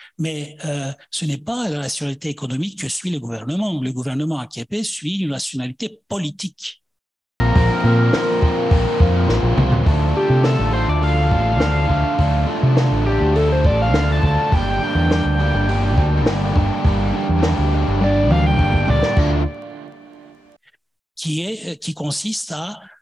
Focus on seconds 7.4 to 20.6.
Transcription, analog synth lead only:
7.40 9.29 A#4 loud
10.17 10.44 G4 loud
10.46 10.73 A4 loud
10.73 10.87 C5 medium
10.90 11.02 D5 medium
11.04 11.32 F5 medium
11.33 12.45 F5 loud
13.06 13.34 G4 medium
13.36 13.49 A4 medium
13.52 13.65 C5 medium
13.66 13.79 D5 medium
13.82 14.09 F5 medium
14.12 14.52 A5 medium
14.55 16.24 G5 loud
18.04 18.31 D5 medium
18.32 18.44 F5 medium
18.47 18.88 G5 loud
18.90 19.18 D5 loud

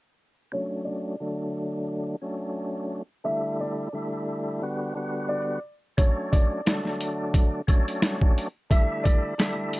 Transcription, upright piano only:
0.53 0.84 C#5 medium
0.85 2.03 D5 medium
3.25 3.56 E5 loud
3.60 5.26 D5 medium
5.29 5.60 D5 medium
5.98 6.29 C#5 loud
6.32 7.50 D5 medium
8.71 9.02 E5 loud
9.04 9.79 D5 medium

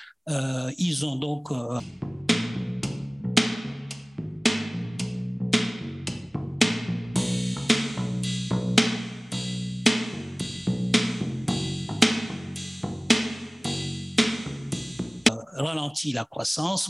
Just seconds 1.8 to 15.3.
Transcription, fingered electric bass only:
1.80 2.00 F#1 medium
2.02 2.28 F#1 medium
2.29 2.55 A#1 medium
2.56 2.82 B1 medium
2.83 3.22 C#2 medium
3.24 3.50 B1 medium
3.64 4.16 C#2 medium
4.18 4.44 G#1 medium
4.46 4.71 G#1 medium
4.73 4.98 A#1 medium
5.00 5.38 B1 medium
5.40 5.66 B1 medium
5.81 6.32 F#1 medium
6.35 6.60 F#1 medium
6.62 6.87 A#1 medium
6.88 7.14 A#1 medium
7.16 7.54 B1 loud
7.56 7.95 C#2 medium
7.97 8.48 B1 loud
8.51 9.28 B1 loud
9.32 10.09 B1 loud
10.13 10.64 F#1 medium
10.67 11.18 B1 medium
11.21 11.47 F1 loud
11.48 11.87 F#1 loud
11.89 12.27 G#1 medium
12.29 12.81 F#1 medium
12.83 13.60 F#1 medium
13.65 14.42 F#1 loud
14.46 14.99 C#2 medium
14.99 15.29 F#1 medium

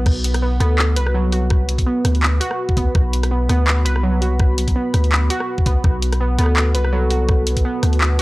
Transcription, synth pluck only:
0.42 0.59 B3 medium
0.60 0.77 B3 loud
0.96 1.14 B4 loud
1.14 1.31 F#3 loud
1.32 1.85 F#4 medium
1.87 2.39 B3 medium
2.40 2.75 F#4 loud
2.77 2.94 B3 medium
3.31 3.48 B3 medium
3.49 3.67 B3 loud
3.85 4.03 B4 loud
4.03 4.20 F#3 loud
4.21 4.74 F#4 medium
4.76 5.28 B3 medium
5.30 5.65 F#4 loud
5.66 5.84 B3 medium
6.20 6.37 B3 medium
6.39 6.56 B3 loud
6.75 6.92 B4 loud
6.93 7.09 F#3 loud
7.11 7.63 F#4 medium
7.65 8.18 B3 medium

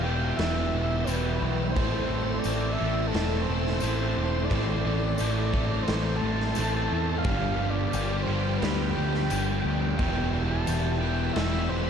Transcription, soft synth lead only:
0.03 0.38 G5 loud
0.37 1.05 E5 loud
1.04 1.57 B4 medium
1.70 2.40 C5 loud
2.39 2.74 D5 loud
2.73 3.08 E5 loud
3.07 3.44 A4 loud
3.42 4.46 C5 loud
4.45 5.82 D5 loud
5.83 6.17 C5 loud
6.16 7.19 A5 loud
7.18 7.71 F5 loud
7.70 8.24 D5 loud
8.23 8.57 C5 loud
8.58 8.91 B4 loud
8.90 9.94 G5 loud
9.94 10.44 G5 loud
10.47 10.96 A5 loud
10.98 11.32 G5 loud
11.33 11.70 E5 loud
11.69 11.90 C5 medium

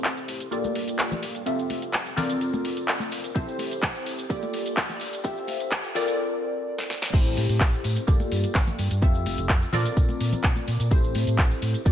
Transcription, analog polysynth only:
0.00 0.47 C4 medium
0.00 0.47 E4 medium
0.00 0.48 G4 medium
0.00 0.48 A4 medium
0.00 0.48 C5 medium
0.51 1.42 A#3 medium
0.51 1.42 F4 medium
0.51 1.42 G4 medium
0.51 1.42 A4 medium
0.51 1.42 D5 medium
1.46 2.12 C4 medium
1.46 2.13 F4 medium
1.46 2.13 G4 medium
1.46 2.13 A4 medium
1.46 2.13 E5 medium
2.16 3.30 C4 medium
2.16 3.31 F4 medium
2.16 3.31 A4 medium
2.16 3.31 A#4 medium
2.16 3.31 D5 loud
3.35 4.25 C4 medium
3.35 4.25 E4 medium
3.35 4.25 G4 medium
3.35 4.26 A4 medium
3.35 4.26 C5 medium
4.29 5.20 A#3 medium
4.29 5.20 F4 medium
4.29 5.20 G4 medium
4.29 5.20 A4 medium
4.29 5.20 D5 medium
5.24 5.90 C4 medium
5.24 5.91 F4 medium
5.24 5.91 G4 medium
5.24 5.91 A4 medium
5.24 5.91 E5 medium
5.95 7.09 C4 loud
5.95 7.09 F4 medium
5.95 7.09 A4 medium
5.95 7.09 A#4 medium
5.95 7.09 D5 loud
7.13 8.03 C4 medium
7.13 8.03 E4 medium
7.13 8.04 G4 medium
7.13 8.04 A4 medium
7.13 8.04 C5 loud
8.07 8.97 A#3 medium
8.07 8.98 F4 medium
8.07 8.98 G4 medium
8.07 8.98 A4 medium
8.07 8.98 D5 medium
9.02 9.68 C4 medium
9.02 9.69 F4 medium
9.02 9.69 G4 medium
9.02 9.69 A4 medium
9.02 9.69 E5 medium
9.72 10.86 C4 loud
9.72 10.87 F4 medium
9.72 10.87 A4 medium
9.72 10.87 A#4 medium
9.72 10.87 D5 loud
10.91 11.81 C4 medium
10.91 11.81 E4 medium
10.91 11.81 G4 medium
10.91 11.82 A4 medium
10.91 11.82 C5 medium
11.85 11.91 A#3 medium
11.85 11.91 F4 medium
11.85 11.91 G4 medium
11.85 11.91 A4 medium
11.85 11.91 D5 medium

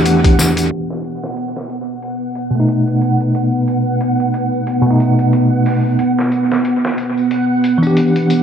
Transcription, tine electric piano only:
0.00 0.68 E3 medium
0.00 0.70 D4 medium
0.00 0.72 G4 medium
2.51 4.79 B2 medium
2.55 4.82 A3 medium
2.60 4.84 D#4 medium
4.81 5.95 B2 medium
4.87 5.98 A3 medium
4.91 6.00 D#4 medium
7.78 8.43 E3 medium
7.83 8.43 D4 medium
7.87 8.43 G4 medium

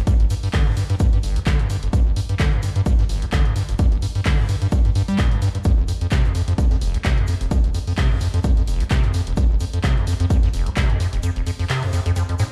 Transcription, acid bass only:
0.07 0.14 G2 medium
0.20 0.26 G1 medium
0.30 0.35 G2 medium
0.43 0.49 G2 medium
0.54 0.68 D3 loud
0.66 0.75 G2 medium
0.77 0.84 G2 medium
0.90 0.95 G2 loud
1.00 1.07 G2 medium
1.13 1.19 G2 medium
1.23 1.38 G1 medium
1.36 1.40 G2 medium
1.46 1.61 D3 loud
1.59 1.68 G2 medium
1.70 1.77 G2 medium
1.83 1.88 G1 medium
1.93 2.00 G2 medium
2.06 2.12 G1 medium
2.16 2.21 G2 medium
2.29 2.35 G2 medium
2.40 2.54 D3 loud
2.53 2.61 G2 medium
2.63 2.70 G2 medium
2.76 2.81 G2 loud
2.86 2.93 G2 medium
2.99 3.05 G2 medium
3.09 3.24 G1 medium
3.22 3.26 G2 medium
3.33 3.47 D3 loud
3.45 3.54 G2 medium
3.56 3.63 G2 medium
3.69 3.74 G1 medium
3.79 3.86 G2 medium
3.92 3.98 G1 medium
4.02 4.07 G2 medium
4.15 4.21 G2 medium
4.26 4.40 D3 loud
4.39 4.47 G2 medium
4.49 4.56 G2 medium
4.62 4.67 G2 loud
4.72 4.79 G2 medium
4.85 4.91 G2 medium
4.95 5.03 G2 loud
5.08 5.20 G3 loud
5.19 5.33 A#2 medium
5.32 5.40 G2 medium
5.42 5.49 G2 loud
5.55 5.58 G2 medium
5.65 5.72 F2 medium
5.78 5.84 F1 medium
5.88 5.93 F2 medium
6.01 6.07 F2 medium
6.12 6.26 C3 loud
6.24 6.33 F2 medium
6.35 6.42 F2 medium
6.48 6.54 F2 loud
6.58 6.65 F2 medium
6.71 6.77 F2 medium
6.81 6.96 F1 medium
6.94 6.98 F2 medium
7.05 7.19 C3 loud
7.18 7.26 F2 medium
7.28 7.35 F2 medium
7.41 7.47 F1 medium
7.51 7.58 F2 medium
7.64 7.70 F1 medium
7.75 7.79 F2 medium
7.87 7.93 F2 medium
7.98 8.12 C3 loud
8.11 8.19 F2 medium
8.21 8.28 F2 medium
8.34 8.40 F2 loud
8.44 8.51 F2 medium
8.57 8.63 F2 medium
8.68 8.82 F1 medium
8.80 8.84 F2 medium
8.91 9.05 C3 loud
9.04 9.12 F2 medium
9.14 9.21 F2 medium
9.27 9.33 F1 medium
9.37 9.44 F2 medium
9.50 9.56 F1 medium
9.61 9.65 F2 medium
9.74 9.79 F2 medium
9.84 9.98 C3 loud
9.97 10.05 F2 medium
10.07 10.14 F2 medium
10.20 10.26 F2 loud
10.30 10.37 F2 medium
10.43 10.49 F2 medium
10.54 10.68 F1 medium
10.66 10.70 F2 medium
10.77 10.91 C3 loud
10.90 10.98 F2 medium
11.00 11.07 F2 medium
11.13 11.19 F1 medium
11.23 11.30 F2 medium
11.36 11.42 F1 medium
11.47 11.51 F2 medium
11.59 11.65 F2 medium
11.70 11.84 C3 loud
11.83 11.91 F2 medium
11.93 12.00 F2 medium
12.06 12.12 F2 loud
12.16 12.23 F2 medium
12.29 12.35 F2 medium
12.39 12.44 G#2 loud

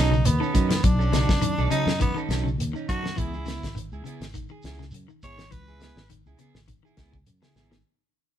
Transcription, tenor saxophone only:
0.00 0.27 D#4 medium
0.26 0.85 B3 medium
0.84 1.70 D4 medium
1.71 1.98 D#4 medium
2.01 2.19 B3 medium
2.89 3.20 F#4 loud
3.18 3.76 E4 medium
5.24 5.53 C#5 loud
5.51 6.10 B4 medium

